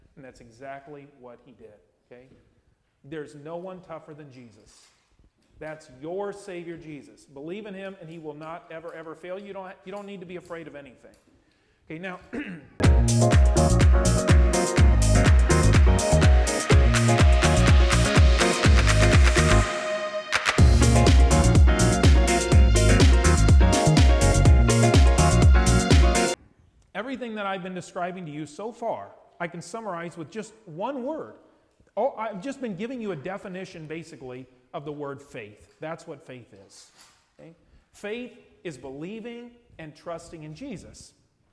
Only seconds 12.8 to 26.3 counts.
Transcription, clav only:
X:1
M:4/4
L:1/16
Q:"Swing 16ths" 1/4=124
K:Bbm
V:1 name="Clav"
[A,CF] z2 [A,DFc]3 [G,B,DF] z2 [G,B,Df]3 [G,B,DF]2 [G,B,CF] z | [G,B,CF] z2 [G,B,Cf]3 [G,B,CF] z2 [A,B,DE]3 [A,DE]2 [A,B,DE] z | [A,CDF] z2 [A,DF]3 [G,B,DF] z [A,CDF] z2 [A,Df]3 [G,B,CF] z | [A,CF] z2 [A,CF] [A,CF] z2 [A,CF] z8 |
[A,CDF] z2 [A,DFc]3 [G,B,DF] z2 [G,B,Df]3 [G,B,DF]2 [G,B,CF] z | [G,B,CF] z2 [G,B,Cf]3 [G,B,CF] z2 [A,B,DE]3 [A,B,DE]2 [A,B,DE] z | [A,CDF] z2 [A,DF]3 [G,B,DF] z2 [G,B,D]3 [G,B,DF]2 [G,B,CF] z |]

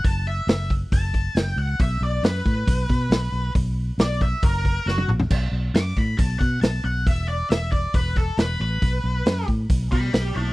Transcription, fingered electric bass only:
X:1
M:4/4
L:1/8
Q:1/4=137
K:Bm
V:1 name="Fingered electric bass" clef=bass
F,,,2 F,,,2 F,,,2 F,,, C,, | B,,, B,,, F,, A,, B,,, B,, B,,, B,,, | B,,,2 B,,,2 F,,,2 F,,, ^A,,, | B,,, B,,, F,, A,, B,,, B,, B,,, B,,, |
E,,,2 E,,,2 E,,,2 E,,, A,,, | B,,, B,,, F,, A,, B,,, B,, B,,, B,,, |]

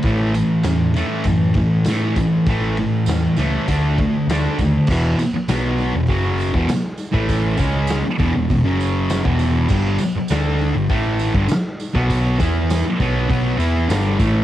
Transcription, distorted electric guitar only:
X:1
M:4/4
L:1/16
Q:1/4=100
K:Edor
V:1 name="Distorted electric guitar" clef=bass
[A,,E,A,]2 [A,,E,]2 [A,,E,]2 [A,,E,A,]2 [A,,E,]2 [A,,E,]2 [A,,E,A,]2 [A,,E,]2 | [A,,E,A,]2 [A,,E,]2 [A,,E,]2 [A,,E,A,]2 [D,A,D]2 [D,A,]2 [D,A,D]2 [D,A,]2 | [E,,B,,E,]2 z2 [B,,F,B,]3 [E,,B,,] [F,,C,F,]3 [E,,B,,] z3 [A,,E,A,]- | [A,,E,A,]2 [C,^G,C]3 z [E,,B,,] [E,,B,,] [E,,B,,] [F,,C,F,]4 [E,,B,,E,]3 |
[G,,D,G,]2 z2 [D,A,D]3 [G,,D,] [A,,E,A,]3 [G,,D,] z3 [B,,F,B,]- | [B,,F,B,]2 [E,B,E]3 z [B,,F,B,]2 [B,,F,B,]2 [E,B,E]2 [G,,D,G,]2 [A,,E,A,]2 |]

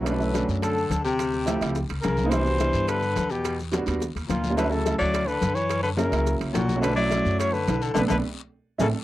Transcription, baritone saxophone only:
X:1
M:4/4
L:1/8
Q:1/4=213
K:Bm
V:1 name="Baritone saxophone" clef=bass
D,3 z D,3 =C,- | =C,4 z2 ^C,2 | E,4 D,3 B,,- | B,, z4 z ^A,,2 |
D, C,2 F,2 D,2 E,- | E, D, C,3 z ^A,,2 | D, F,3 F, D,2 D, | D, D, z4 C, z |]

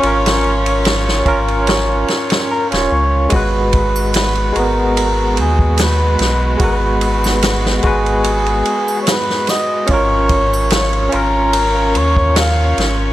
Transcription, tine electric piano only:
X:1
M:4/4
L:1/16
Q:"Swing 16ths" 1/4=73
K:G#dor
V:1 name="Tine electric piano"
[CEA]6 [CEA] z6 [CEc]3 | [G,FB]6 [G,B,F]8- [G,B,F]2 | [G,FB]6 [G,FB] z8 z | [CEA]6 [CEA]8- [CEA]2 |]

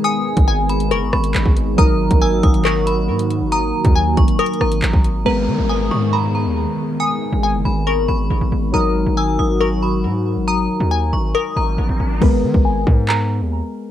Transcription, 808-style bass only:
X:1
M:4/4
L:1/16
Q:1/4=138
K:G#m
V:1 name="808-style bass" clef=bass
z3 G,,,4- G,,, F,,, G,,, G,,,2 G,,, G,,,3 | G,,,3 G,,,3 G,,,6 G,,3 G,,,- | G,,,2 z D,,3 G,,,2 z2 G,,,2 G,,, G,,,3 | G,,,2 D, G,,,3 G,,4- G,, D,,2 z3 |
z3 G,,,2 F,,, G,,,4 G,,,2 G,,, G,,, G,,,2 | G,,,3 G,,,3 G,,,6 G,,3 G,,,- | G,,,2 z D,,3 G,,,2 z2 G,,,2 G,,, G,,, G,,,2 | G,,,2 D, G,,,3 G,,4- G,, D,,2 z3 |]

